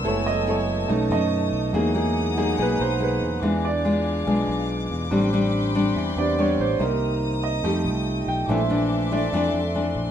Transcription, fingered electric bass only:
X:1
M:4/4
L:1/8
Q:1/4=142
K:Ephr
V:1 name="Fingered electric bass" clef=bass
^F,,,4 B,,, ^F,,2 B,,, | E,,4 B,,, B,,,2 E,, | E,,4 B,,, B,,,2 E,, | A,,,4 E,, E,,2 A,,, |
C,,4 F,, C,,2 B,,, | _B,,,4 F,, F,,2 B,,, |]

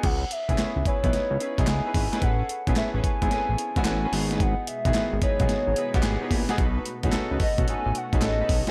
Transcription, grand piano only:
X:1
M:4/4
L:1/16
Q:"Swing 16ths" 1/4=110
K:C#m
V:1 name="Grand piano"
z3 [B,CEG]3 z [B,DEB]3 z [B,DEG]3 z [B,DEB] | z3 [B,CEG]3 z [B,^B,CEG]3 z [=B,CEF]3 [B,DFG]2- | [B,DFG]2 z [D,B,FG]3 z [B,DFG]3 z [B,DF=G^G]3 z [B,DFG] | z3 [CDFGA]3 z [CDFA]3 z [CDFGA]3 z2 |]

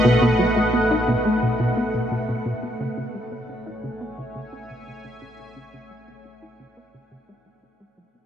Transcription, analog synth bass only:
X:1
M:4/4
L:1/16
Q:1/4=87
K:C#m
V:1 name="Analog synth bass" clef=bass
B,, B,, F, A, B, D B,, A, B,, B,, B, B,, B,, B,, B,, B, | C, C, G, B, C E C, B, C, C, C C, C, C, C, C | C, C, G, B, C E C, B, C, C, G, G, C G, F, B, |]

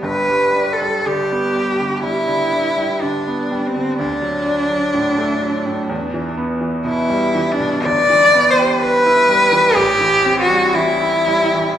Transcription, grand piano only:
X:1
M:4/4
L:1/16
Q:1/4=62
K:G
V:1 name="Grand piano" clef=bass
[G,,,G,,] G, D G, D, B, G, D, G, D, D G, D, B, G, D, | D,, F, D F, A,, A, F, A,, E,, E, B, E, B,, G, E, B,, | [K:Em] G,,, E, B, G B E G, E, A,,, E, C G, E, E G, E, |]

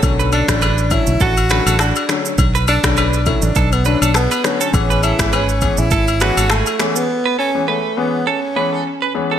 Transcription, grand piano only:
X:1
M:4/4
L:1/16
Q:"Swing 16ths" 1/4=102
K:Bdor
V:1 name="Grand piano" clef=bass
[D,F,A,C]3 [D,F,A,C] z2 [D,F,A,C] z3 [D,F,A,C] z3 [D,F,A,C] z | z3 [D,F,A,C] z2 [D,F,A,C] z3 [D,F,A,C] z3 [D,F,A,C]2 | [E,G,B,C]3 [E,G,B,C] z2 [E,G,B,C] z3 [E,G,B,C] z3 [E,G,B,C] z | z3 [E,G,B,C] z2 [E,G,B,C] z3 [E,G,B,C] z3 [E,G,B,C] z |]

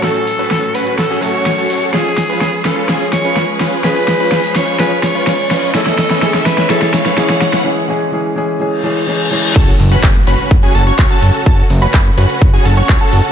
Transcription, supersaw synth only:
X:1
M:4/4
L:1/16
Q:1/4=126
K:F#m
V:1 name="Supersaw synth"
[CFA] z2 [CFB] z2 [CFB]2 z [CFG] [CFA] [CFc]2 [CFA]3 | [C^EG] z2 [CEB] z2 [CEB]2 [CEG] z2 [CEB] z2 [CEB]2 | [C^EG] z2 [CEB] z2 [CEB]2 [CEG] z2 [CEB] z2 [CEB]2 | [CEG] z2 [CEB] [CEG] z2 [CEB] [CEG] z2 [CEB] [CEG] z2 [CEB] |
z16 | [CFA] z2 [CFB] z2 [CFB]2 z [CFG] [CFA] [CFc]2 [CFA]3 | [CFA] z2 [CFB] z2 [CFB]2 z [CFG] [CFA] [CFc]2 [CFA]3 |]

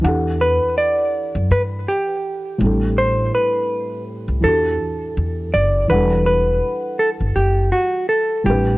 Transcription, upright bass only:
X:1
M:4/4
L:1/16
Q:"Swing 16ths" 1/4=82
K:Em
V:1 name="Upright bass" clef=bass
E,,3 z4 F,, G,,2 z4 A,,,2- | A,,,2 z4 z C,, E,,2 z2 E,,2 F,,,2 | E,,,4 z3 G,,, F,,,2 z4 A,,,2 |]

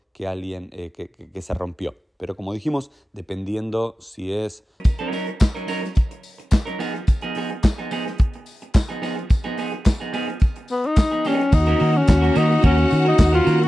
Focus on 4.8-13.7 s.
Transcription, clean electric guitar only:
X:1
M:4/4
L:1/16
Q:1/4=108
K:Ebm
V:1 name="Clean electric guitar"
z [G,DEB] [G,DEB] z2 [G,DEB] [G,DEB] z6 [G,DEB] [F,CEA] z | z [F,CEA] [F,CEA] z2 [F,CEA] [F,CEA] z6 [F,CEA] [F,CEA] z | z [F,CEA] [F,CEA] z2 [F,CEA] [F,CEA] z6 [F,CEA] [F,CEA] z | z [B,DGB] [B,DGB] z2 [B,DGB] [B,DGB] z [B,DGB] z2 [B,DGB] z [B,DGB] [B,DGB] z |]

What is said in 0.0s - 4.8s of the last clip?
que alguien eh, que, se rompió. Pero como dijimos, dependiendo si es